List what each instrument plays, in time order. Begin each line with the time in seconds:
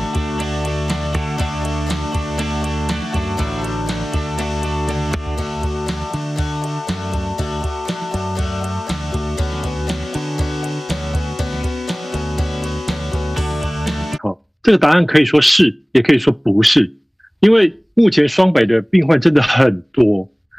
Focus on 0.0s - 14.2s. Already playing: twelve-string acoustic guitar D3 A3 D4 F#4, clean electric guitar D3 A3 D4 F#4
0.14 fingered electric bass D2, twelve-string acoustic guitar A3 D4 F#4, kick, ride
0.39 twelve-string acoustic guitar D3 A3 D4 F#4, ride
0.65 twelve-string acoustic guitar A3 D4 F#4, ride
0.88 twelve-string acoustic guitar D3 A3 D4 F#4, snare, ride
1.03 snare
1.13 fingered electric bass D3, twelve-string acoustic guitar A3 D4 F#4, kick, ride
1.38 fingered electric bass D2, twelve-string acoustic guitar D3 A3 D4 F#4, kick, ride
1.62 twelve-string acoustic guitar A3 D4 F#4, ride
1.86 twelve-string acoustic guitar D3 A3 D4 F#4, ride
1.91 snare
2.12 fingered electric bass D2, twelve-string acoustic guitar A3 D4 F#4, kick, ride
2.38 twelve-string acoustic guitar D3 A3 D4 F#4, ride
2.61 twelve-string acoustic guitar A3 D4 F#4, ride
2.88 twelve-string acoustic guitar D3 A3 D4 F#4, snare, ride
3.02 snare
3.12 fingered electric bass F#2, twelve-string acoustic guitar A3 D4 F#4, kick, ride
3.37 fingered electric bass A1, twelve-string acoustic guitar D3 A3 D4 F#4, kick, ride
3.62 twelve-string acoustic guitar A3 D4 F#4, ride
3.86 twelve-string acoustic guitar D3 A3 D4 F#4, snare, ride
4.12 fingered electric bass D2, twelve-string acoustic guitar A3 D4 F#4, kick, ride
4.38 twelve-string acoustic guitar D3 A3 D4 F#4, ride
4.63 twelve-string acoustic guitar A3 D4 F#4, ride
4.87 twelve-string acoustic guitar D3 A3 D4 F#4, high tom, ride
5.11 fingered electric bass D3, clean electric guitar A3, twelve-string acoustic guitar D4 F#4, kick, ride
5.26 floor tom
5.37 fingered electric bass D2, twelve-string acoustic guitar D3 A3 D4 F#4, kick, ride
5.61 twelve-string acoustic guitar A3 D4 F#4, kick, ride
5.86 twelve-string acoustic guitar D3 A3 D4 F#4, snare, ride
6.02 snare
6.10 fingered electric bass D3, twelve-string acoustic guitar A3 D4 F#4, snare, ride
6.36 twelve-string acoustic guitar D3 A3 D4 F#4, kick, ride
6.62 twelve-string acoustic guitar A3 D4 F#4, ride
6.87 fingered electric bass F#2, twelve-string acoustic guitar D3 A3 D4 F#4, snare, ride
7.12 twelve-string acoustic guitar A3 D4 F#4, kick, ride
7.38 fingered electric bass D2, twelve-string acoustic guitar D3 A3 D4 F#4, kick, ride
7.61 twelve-string acoustic guitar A3 D4 F#4, kick, ride
7.85 twelve-string acoustic guitar D3 A3 D4 F#4, snare, ride
8.02 snare
8.11 fingered electric bass F#2, twelve-string acoustic guitar A3 D4 F#4, ride
8.35 twelve-string acoustic guitar D3 A3 D4 F#4, kick, ride
8.61 twelve-string acoustic guitar A3 D4 F#4, ride
8.87 fingered electric bass D2, twelve-string acoustic guitar D3 A3 D4 F#4, snare, ride
9.12 fingered electric bass D2, twelve-string acoustic guitar A3 D4 F#4, kick, ride
9.37 fingered electric bass D2, twelve-string acoustic guitar D3 B3 C#4 F#4, kick, ride
9.52 snare
9.63 twelve-string acoustic guitar B3 C#4 F#4, kick, ride
9.87 twelve-string acoustic guitar D3 B3 C#4 F#4, snare, ride
10.03 snare
10.13 fingered electric bass D3, twelve-string acoustic guitar B3 C#4 F#4, ride
10.38 twelve-string acoustic guitar D3 B3 C#4 F#4, kick, ride
10.63 twelve-string acoustic guitar B3 C#4 F#4, ride
10.89 fingered electric bass D2, twelve-string acoustic guitar D3 B3 C#4 F#4, snare, ride
11.13 twelve-string acoustic guitar B3 C#4 F#4, kick, ride
11.39 fingered electric bass D2, twelve-string acoustic guitar D3 B3 C#4 F#4, kick, ride
11.53 snare
11.63 twelve-string acoustic guitar B3 C#4 F#4, kick, ride
11.87 twelve-string acoustic guitar D3 B3 C#4 F#4, snare, ride
12.12 fingered electric bass D2, twelve-string acoustic guitar B3 C#4 F#4, ride
12.38 twelve-string acoustic guitar D3 B3 C#4 F#4, kick, ride
12.62 twelve-string acoustic guitar B3 C#4 F#4, ride
12.87 fingered electric bass D2, twelve-string acoustic guitar D3 B3 C#4 F#4, snare, ride
13.11 fingered electric bass D2, twelve-string acoustic guitar B3 C#4 F#4, kick, ride
13.37 fingered electric bass D2, twelve-string acoustic guitar D3 A3 D4 F#4, kick, crash
13.51 snare
13.61 clean electric guitar D3, twelve-string acoustic guitar D4 F#4, kick, ride
13.66 twelve-string acoustic guitar A3
13.87 twelve-string acoustic guitar D3 A3 D4 F#4, snare, ride
14.01 snare
14.12 fingered electric bass D3, twelve-string acoustic guitar A3 D4 F#4, snare, ride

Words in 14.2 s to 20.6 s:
哈，这个答案可以说是，也可以说不是，因为目前双北的病患真的很多。